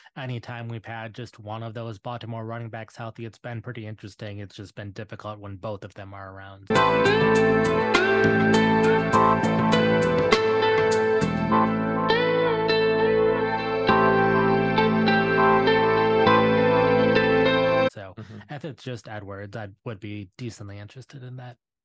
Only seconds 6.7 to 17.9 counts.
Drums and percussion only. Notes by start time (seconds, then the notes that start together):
6.75 kick, cabasa
7.05 cabasa
7.21 kick
7.35 cabasa
7.65 cabasa
7.95 cross-stick, cabasa
8.24 kick, mid tom
8.54 cabasa
8.84 cabasa
9.13 kick, cabasa
9.44 cabasa
9.59 kick
9.72 mid tom, cabasa
10.02 cabasa
10.18 kick, mid tom
10.32 cross-stick, cabasa
10.78 mid tom
10.92 cabasa
11.21 cabasa